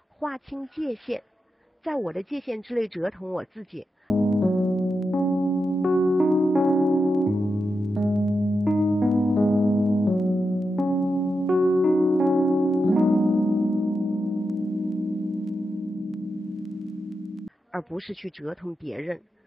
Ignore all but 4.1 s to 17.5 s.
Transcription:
tine electric piano
Already playing: G#3 B3 D#4
4.42 F#3
5.14 C#4
5.84 F#4
6.20 D#4
6.55 C#4
7.26 G#2
7.96 G#3
8.67 D#4
9.02 B3
9.37 G#3
10.07 F#3
10.78 C#4
11.49 F#4
11.84 D#4
12.20 C#4
12.84 F#3
12.88 G#3
12.92 B3
12.96 D#4

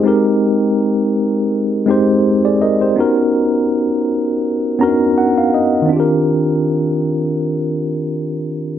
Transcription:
tine electric piano
Already playing: G#4
0.03 G#3 C4 D#4 G4
0.08 A#4
1.86 G#3 C4 D#4 G4
1.91 C5
2.45 G#4 D5
2.62 A#4 D#5
2.81 G4 C5
2.96 B3 C#4 D#4 F#4
3.00 A#4
4.79 B3 C#4 D4 F#4 A#5
4.83 A#4
4.88 D#4
5.18 F#5
5.38 F5
5.54 D#5
5.82 D#3 C4
5.89 D4 F4
5.96 G4 A#4

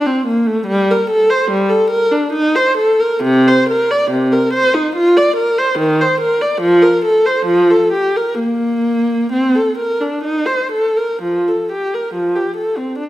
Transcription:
viola
0.06 C4
0.27 A#3
0.47 A3
0.67 G3
0.91 A#4
1.10 A4
1.30 C5
1.51 G3
1.69 A4
1.91 A#4
2.12 D4
2.33 D#4
2.56 C5
2.77 A4
3.00 A#4
3.24 C3
3.48 C5
3.69 A#4
3.91 D5
4.11 C3
4.32 A#4
4.54 C5
4.74 D#4
4.96 F4
5.17 D5
5.37 A#4
5.58 C5
5.79 D#3
6.01 C5
6.21 A#4
6.42 D5
6.61 F3
6.82 A#4
7.05 A4
7.26 C5
7.46 F3
7.70 A4
7.93 G4
8.17 A#4
8.39 A#3
9.33 C4
9.56 A4
9.78 A#4
10.01 D4
10.24 D#4
10.46 C5
10.72 A4
10.97 A#4
11.23 F3
11.48 A4
11.72 G4
11.94 A#4
12.15 F3
12.36 G4
12.57 A4
12.77 C4
12.99 D4

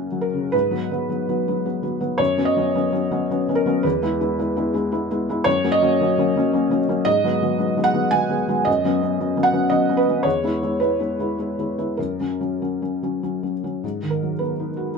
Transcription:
felt piano
Already playing: F#2 C#3 F#3 A#3 C#4 F#4 A#4
0.12 F#3
0.21 A#4
0.33 C#3
0.52 G#2 B4
0.71 F#3 B3
0.91 F#3 B3
1.09 F#3 B3
1.29 F#3 B3
1.48 F#3 B3
1.65 F#3 B3
1.83 F#3 B3
2.00 F#3 B3
2.18 F#2 C#5
2.37 F#3 B3 C#4
2.45 D#5
2.57 F#3 B3 C#4
2.75 F#3 B3 C#4
2.92 F#3 B3 C#4
3.11 F#3 B3 C#4
3.31 F#3 B3 C#4
3.49 F#3 B3 C#4
3.55 A#4
3.66 F#3 B3 C#4
3.83 E2 B4
4.02 G#3 B3 E4
4.21 G#3 B3 E4
4.39 G#3 B3 E4
4.56 G#3 B3 E4
4.73 G#3 B3 E4
4.92 G#3 B3 E4
5.11 G#3 B3 E4
5.29 G#3 B3 E4
5.44 F#2 C#5
5.64 F#3 A#3 C#4
5.72 D#5
5.82 F#3 A#3 C#4
6.01 F#3 A#3 C#4
6.18 F#3 A#3 C#4
6.36 F#3 A#3 C#4
6.53 F#3 A#3 C#4
6.70 F#3 A#3 C#4
6.89 F#3 A#3 C#4
7.05 G#2 D#5
7.24 F#3 G#3 B3
7.42 F#3 G#3 B3
7.58 F#3 G#3 B3
7.77 F#3 G#3 B3
7.84 F#5
7.94 F#3 G#3 B3
8.11 F#3 G#3 B3 G#5
8.29 F#3 G#3 B3
8.48 F#3 G#3 B3
8.65 F#2 D#5
8.84 F#3 B3 C#4
9.02 F#3 B3 C#4
9.20 F#3 B3 C#4
9.37 F#3 B3 C#4
9.43 F#5
9.53 F#3 B3 C#4
9.70 F#3 B3 C#4 D#5
9.89 F#3 B3 C#4
9.97 B4
10.08 F#3 B3 C#4
10.23 E2 C#5
10.43 G#3 B3 E4
10.63 G#3 B3 E4
10.80 G#3 B3 E4 B4
11.00 G#3 B3 E4
11.19 G#3 B3 E4
11.38 G#3 B3 E4
11.59 G#3 B3 E4
11.78 G#3 B3 E4
11.97 F#2 A#4
12.20 F#3 C#4
12.41 F#3 C#4
12.62 F#3 C#4
12.82 F#3 C#4
13.03 F#3 C#4
13.23 F#3 C#4
13.43 F#3 C#4
13.64 F#3 C#4
13.84 G#2
14.02 D#3
14.10 A#4
14.23 F#3
14.39 B3 B4
14.60 D#4
14.77 F#4

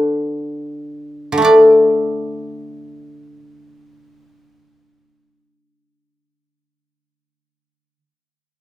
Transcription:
guzheng
Already playing: D3 A4 B4 D5 E5 F#5
1.32 D3
1.37 A3
1.42 D4 D5

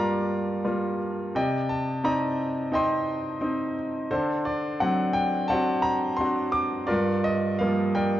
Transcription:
grand piano
Already playing: G2 G3 A#3 F4 A#4 D5 F5 A5 A#5
0.65 G3 A#3 F4
1.35 C3 D5 D#5 G5
1.69 A5
2.04 C4 D#4 D5 D#5 A#5
2.72 C4 D#4 D#5 G5 C6
3.41 C4 D#4
4.11 D3 D4 A4 C5
4.45 D5
4.80 F#3 C4 D4 F#5
5.13 G5
5.48 C4 D4 C5 F#5 A5
5.52 F#4
5.82 A#5
6.17 C4 D4 C6
6.21 F#4
6.52 D6
6.87 F4 A#4 D5
6.91 G2
7.24 D#5
7.59 F3 G3 A#3 F5
7.95 A#4 D5 G5

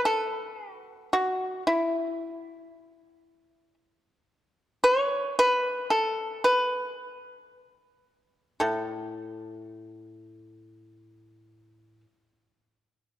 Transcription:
pipa
0.05 A4
0.74 F#4
1.13 F#4
1.67 E4
4.84 C#5
5.39 B4
5.90 A4
6.44 B4
8.60 A2 A4

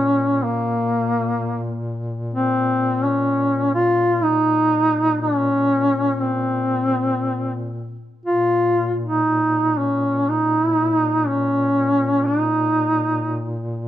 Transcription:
duduk
Already playing: A#2 C#4
0.44 A#3
2.34 C4
3.05 C#4
3.74 F4
4.23 D#4
5.21 C#4
6.22 C4
8.25 A#2 F4
9.04 D#4
9.77 C#4
10.29 D#4
11.28 C#4
12.26 D#4

